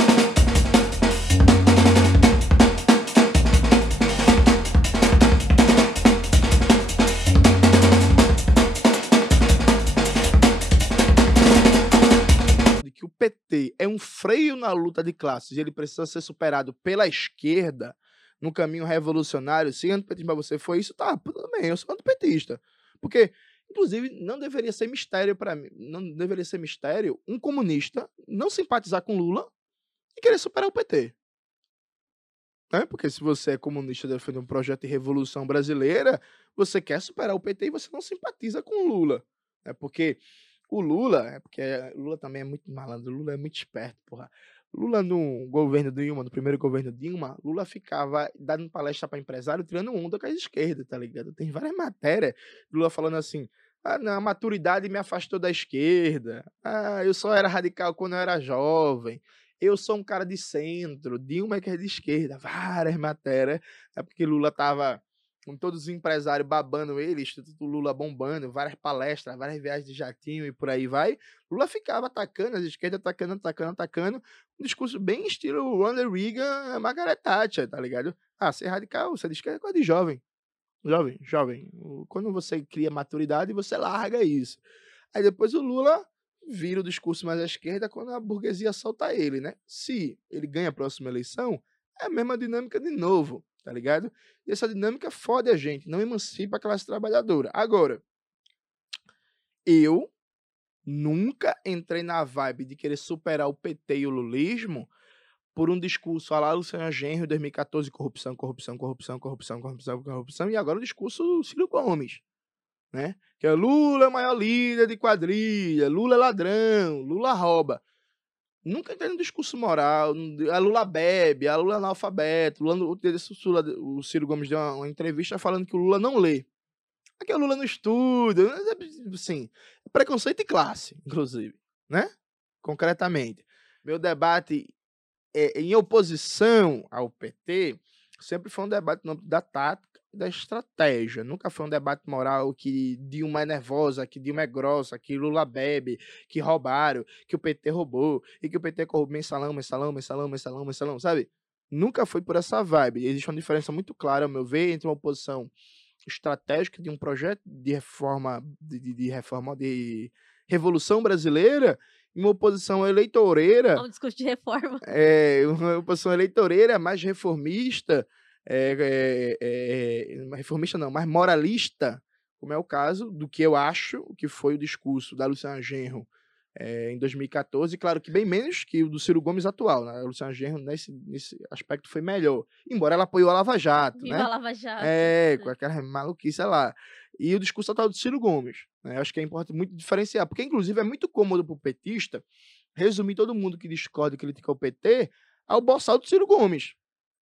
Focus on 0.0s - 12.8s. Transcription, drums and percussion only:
0.08 snare, closed hi-hat
0.17 snare, closed hi-hat
0.36 kick, closed hi-hat
0.47 snare
0.55 kick, closed hi-hat
0.65 snare
0.74 snare, closed hi-hat
0.83 closed hi-hat
0.92 closed hi-hat
1.02 snare
1.11 open hi-hat
1.30 closed hi-hat
1.40 kick
1.48 snare, closed hi-hat
1.67 snare, closed hi-hat
1.76 snare, closed hi-hat
1.85 snare, closed hi-hat
1.95 snare, closed hi-hat
2.04 snare, closed hi-hat
2.15 kick
2.23 snare, closed hi-hat
2.32 kick
2.41 closed hi-hat
2.51 kick
2.60 snare, closed hi-hat
2.78 closed hi-hat
2.88 snare, closed hi-hat
3.07 closed hi-hat
3.15 snare, closed hi-hat
3.35 kick, closed hi-hat
3.45 snare
3.53 kick, closed hi-hat
3.63 snare
3.71 snare, closed hi-hat
3.81 closed hi-hat
3.91 closed hi-hat
4.00 snare
4.09 open hi-hat
4.18 snare
4.28 snare, closed hi-hat
4.38 kick
4.46 snare, closed hi-hat
4.65 closed hi-hat
4.75 kick
4.84 closed hi-hat
4.94 snare
5.02 snare, closed hi-hat
5.12 kick
5.21 snare, closed hi-hat
5.32 kick
5.40 closed hi-hat
5.50 kick
5.58 snare, closed hi-hat
5.68 snare, closed hi-hat
5.77 snare, closed hi-hat
5.96 closed hi-hat
6.05 snare, closed hi-hat
6.24 closed hi-hat
6.33 kick, closed hi-hat, shaker
6.43 snare
6.51 kick, closed hi-hat, shaker
6.61 snare
6.70 snare, closed hi-hat, shaker
6.80 closed hi-hat
6.89 closed hi-hat, shaker
6.99 snare
7.07 open hi-hat, shaker
7.26 closed hi-hat, shaker
7.35 kick
7.44 snare, closed hi-hat, shaker
7.55 snare
7.63 snare, closed hi-hat, shaker
7.73 snare, closed hi-hat
7.82 snare, closed hi-hat, shaker
7.92 snare, closed hi-hat
8.01 snare, closed hi-hat, shaker
8.10 kick
8.18 snare, closed hi-hat, shaker
8.29 kick
8.38 closed hi-hat, shaker
8.48 kick
8.56 snare, closed hi-hat, shaker
8.75 closed hi-hat, shaker
8.85 snare, closed hi-hat
8.94 snare, shaker
9.03 closed hi-hat
9.12 snare, closed hi-hat, shaker
9.22 snare
9.31 kick, closed hi-hat, shaker
9.41 snare
9.48 kick, closed hi-hat, shaker
9.59 snare
9.68 snare, closed hi-hat, shaker
9.79 closed hi-hat
9.87 closed hi-hat, shaker
9.97 snare
10.05 open hi-hat, shaker
10.15 snare
10.24 closed hi-hat, shaker
10.34 kick
10.42 snare, closed hi-hat, shaker
10.52 snare
10.61 closed hi-hat, shaker
10.71 kick, closed hi-hat
10.80 closed hi-hat, shaker
10.90 snare
10.98 snare, closed hi-hat, shaker
11.08 kick
11.17 snare, closed hi-hat, shaker
11.28 kick
11.36 snare, closed hi-hat, shaker
11.41 snare, closed hi-hat
11.45 snare, closed hi-hat
11.50 snare, closed hi-hat
11.55 snare, closed hi-hat, shaker
11.65 snare, closed hi-hat
11.72 snare, closed hi-hat, shaker
11.83 snare
11.92 snare, closed hi-hat, shaker
11.93 snare
12.02 snare, closed hi-hat
12.10 snare, closed hi-hat, shaker
12.20 snare
12.29 kick, closed hi-hat, shaker
12.39 snare
12.48 kick, closed hi-hat, shaker
12.58 snare
12.66 snare, closed hi-hat, shaker
12.76 closed hi-hat

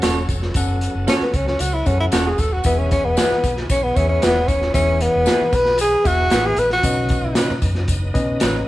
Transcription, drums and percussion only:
0.02 snare, closed hi-hat, tambourine
0.29 kick, closed hi-hat, tambourine
0.42 snare
0.54 kick, closed hi-hat, tambourine
0.81 closed hi-hat, tambourine
1.08 snare, closed hi-hat, tambourine
1.20 snare
1.34 kick, closed hi-hat, tambourine
1.47 snare
1.59 closed hi-hat, tambourine
1.86 kick, closed hi-hat, tambourine
2.12 snare, closed hi-hat, tambourine
2.38 kick, closed hi-hat, tambourine
2.64 kick, closed hi-hat, tambourine
2.91 kick, closed hi-hat, tambourine
3.17 snare, closed hi-hat, tambourine
3.30 snare
3.44 kick, closed hi-hat, tambourine
3.57 snare
3.70 kick, closed hi-hat, tambourine
3.97 kick, closed hi-hat, tambourine
4.22 snare, closed hi-hat, tambourine
4.48 kick, closed hi-hat, tambourine
4.62 snare
4.74 kick, closed hi-hat, tambourine
5.01 closed hi-hat, tambourine
5.26 snare, closed hi-hat, tambourine
5.53 kick, closed hi-hat, tambourine
5.65 snare
5.78 closed hi-hat, tambourine
6.05 kick, closed hi-hat, tambourine
6.30 snare, closed hi-hat, tambourine
6.56 closed hi-hat, tambourine
6.70 snare
6.83 kick, closed hi-hat, tambourine
7.09 kick, closed hi-hat, tambourine
7.35 snare, closed hi-hat, tambourine
7.49 snare
7.62 kick, closed hi-hat, tambourine
7.75 snare
7.88 kick, closed hi-hat, tambourine
8.15 kick, closed hi-hat, tambourine
8.40 snare, closed hi-hat, tambourine

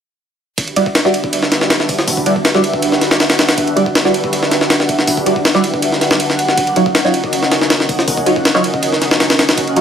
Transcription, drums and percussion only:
0.58 kick, ride
0.68 ride
0.76 ride
0.86 kick
0.95 snare, ride
1.05 snare
1.14 ride
1.24 kick
1.33 ride
1.43 snare
1.52 snare, ride
1.61 snare
1.70 snare, ride
1.80 snare
1.89 kick, ride
1.99 snare
2.08 kick, open hi-hat
2.17 kick
2.26 ride
2.36 kick
2.45 snare, ride
2.55 snare
2.64 ride
2.74 kick
2.82 ride
2.92 snare
3.01 snare, ride
3.11 snare
3.20 snare, ride
3.30 snare, ride
3.39 snare, ride
3.49 snare, ride
3.58 kick, ride
3.67 ride
3.77 ride
3.86 kick
3.95 snare, ride
4.05 snare
4.14 ride
4.24 kick
4.33 ride
4.43 snare
4.51 snare, ride
4.61 snare
4.70 snare, ride
4.80 snare
4.89 kick, ride
4.99 snare
5.07 kick, open hi-hat
5.17 kick
5.26 ride
5.36 kick
5.45 snare, ride
5.55 snare
5.64 ride
5.74 kick
5.82 ride
5.92 snare
6.01 snare, ride
6.11 snare
6.20 ride
6.30 snare
6.39 ride
6.48 snare
6.57 kick, ride
6.67 ride
6.76 ride
6.86 kick
6.95 snare, ride
7.05 snare
7.14 ride
7.24 kick
7.33 ride
7.43 snare
7.51 snare, ride
7.61 snare
7.70 snare, ride
7.80 snare
7.89 kick, ride
7.99 snare
8.08 kick, open hi-hat
8.17 kick
8.26 ride
8.36 kick
8.45 snare, ride
8.55 snare
8.64 ride
8.74 kick
8.83 ride
8.93 snare
9.02 snare, ride
9.11 snare
9.20 snare, ride
9.30 snare, ride
9.39 snare, ride
9.49 snare, ride
9.58 kick, ride
9.67 ride
9.76 ride

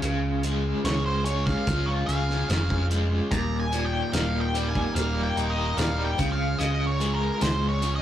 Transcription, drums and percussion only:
0.02 closed hi-hat
0.43 closed hi-hat
0.85 snare, closed hi-hat
1.26 closed hi-hat
1.47 kick, snare
1.67 kick, closed hi-hat
2.09 closed hi-hat
2.30 snare
2.50 snare, closed hi-hat
2.70 kick
2.91 closed hi-hat
3.32 kick, closed hi-hat, tambourine
3.72 closed hi-hat, tambourine
4.13 snare, closed hi-hat, tambourine
4.55 closed hi-hat, tambourine
4.75 kick
4.96 closed hi-hat
5.37 closed hi-hat
5.77 snare, closed hi-hat, tambourine
6.18 kick, closed hi-hat, tambourine
6.59 closed hi-hat, tambourine
7.00 closed hi-hat, tambourine
7.41 snare, closed hi-hat, tambourine
7.82 closed hi-hat, tambourine

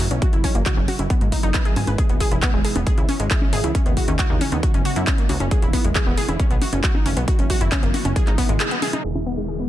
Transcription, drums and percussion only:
0.11 closed hi-hat
0.22 kick, closed hi-hat
0.33 closed hi-hat
0.44 kick, open hi-hat
0.55 closed hi-hat
0.66 kick, clap, closed hi-hat
0.88 open hi-hat, high conga
0.99 closed hi-hat, high conga
1.10 kick, closed hi-hat
1.21 closed hi-hat
1.32 kick, open hi-hat
1.54 kick, clap, closed hi-hat
1.65 closed hi-hat
1.76 open hi-hat, high conga
1.87 closed hi-hat, high conga
1.98 kick, closed hi-hat
2.09 closed hi-hat
2.20 kick, open hi-hat
2.31 closed hi-hat
2.42 kick, clap, closed hi-hat
2.65 open hi-hat
2.76 closed hi-hat, high conga
2.87 kick, closed hi-hat
2.98 closed hi-hat
3.09 open hi-hat, high conga
3.20 closed hi-hat
3.31 kick, clap, closed hi-hat
3.42 high conga
3.53 open hi-hat
3.64 closed hi-hat
3.75 kick, closed hi-hat
3.86 closed hi-hat
3.97 kick, open hi-hat
4.08 closed hi-hat
4.19 kick, clap, closed hi-hat
4.41 open hi-hat, high conga
4.52 closed hi-hat, high conga
4.63 kick, closed hi-hat
4.74 closed hi-hat
4.85 open hi-hat
4.96 closed hi-hat
5.07 kick, clap, closed hi-hat
5.18 closed hi-hat
5.29 open hi-hat, high conga
5.40 closed hi-hat, high conga
5.51 kick, closed hi-hat
5.62 closed hi-hat
5.73 kick, open hi-hat
5.84 closed hi-hat
5.95 kick, clap, closed hi-hat
6.17 open hi-hat
6.29 closed hi-hat, high conga
6.40 kick, closed hi-hat
6.51 closed hi-hat
6.62 open hi-hat, high conga
6.73 closed hi-hat
6.84 kick, clap, closed hi-hat
6.95 high conga
7.06 open hi-hat
7.17 closed hi-hat
7.28 kick, closed hi-hat
7.39 closed hi-hat
7.50 kick, open hi-hat
7.61 closed hi-hat
7.72 kick, clap, closed hi-hat
7.83 closed hi-hat
7.94 open hi-hat, high conga
8.05 closed hi-hat, high conga
8.16 kick, closed hi-hat
8.27 clap, closed hi-hat
8.38 kick, open hi-hat
8.49 closed hi-hat
8.60 clap, closed hi-hat
8.71 closed hi-hat
8.82 open hi-hat, high conga
8.93 closed hi-hat, high conga
9.04 crash
9.15 high conga

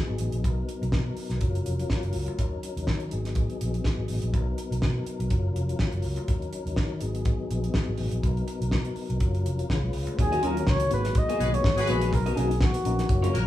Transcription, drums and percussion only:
0.18 closed hi-hat
0.32 closed hi-hat
0.44 kick, closed hi-hat
0.69 closed hi-hat
0.83 closed hi-hat
0.92 kick, snare
1.17 open hi-hat
1.30 snare, closed hi-hat
1.41 kick, closed hi-hat
1.55 closed hi-hat
1.66 closed hi-hat
1.79 closed hi-hat
1.90 kick, snare
2.03 closed hi-hat
2.13 open hi-hat
2.26 closed hi-hat
2.39 kick, closed hi-hat
2.63 closed hi-hat
2.77 closed hi-hat
2.87 kick, snare
3.00 closed hi-hat
3.11 closed hi-hat
3.25 snare, closed hi-hat
3.35 kick, closed hi-hat
3.50 closed hi-hat
3.61 closed hi-hat
3.74 closed hi-hat
3.84 kick, snare
4.08 open hi-hat
4.22 closed hi-hat
4.34 kick, closed hi-hat
4.58 closed hi-hat
4.72 closed hi-hat
4.82 kick, snare
5.06 closed hi-hat
5.20 closed hi-hat
5.30 kick, closed hi-hat
5.56 closed hi-hat
5.69 closed hi-hat
5.79 kick, snare
5.92 closed hi-hat
6.02 open hi-hat
6.16 closed hi-hat
6.28 kick, closed hi-hat
6.42 closed hi-hat
6.53 closed hi-hat
6.67 closed hi-hat
6.76 kick, snare
7.01 closed hi-hat
7.15 closed hi-hat
7.25 kick, closed hi-hat
7.51 closed hi-hat
7.64 closed hi-hat
7.74 kick, snare
7.98 open hi-hat
8.11 closed hi-hat
8.23 kick, closed hi-hat
8.37 closed hi-hat
8.48 closed hi-hat
8.62 closed hi-hat
8.71 kick, snare
8.85 closed hi-hat
8.96 open hi-hat
9.10 closed hi-hat
9.20 kick, closed hi-hat
9.35 closed hi-hat
9.46 closed hi-hat
9.59 closed hi-hat
9.70 kick, snare
9.93 open hi-hat
10.07 closed hi-hat
10.19 kick, closed hi-hat
10.33 closed hi-hat
10.43 closed hi-hat
10.57 closed hi-hat
10.67 kick, snare
10.80 closed hi-hat
10.91 closed hi-hat
11.04 snare, closed hi-hat
11.15 kick, closed hi-hat
11.29 closed hi-hat
11.41 closed hi-hat
11.54 closed hi-hat
11.64 kick, snare
11.78 closed hi-hat
11.87 closed hi-hat
12.01 closed hi-hat
12.13 kick, closed hi-hat
12.26 closed hi-hat
12.37 closed hi-hat
12.51 closed hi-hat
12.61 kick, snare
12.74 closed hi-hat
12.85 closed hi-hat
12.99 snare, closed hi-hat
13.09 kick, closed hi-hat
13.24 closed hi-hat
13.35 closed hi-hat

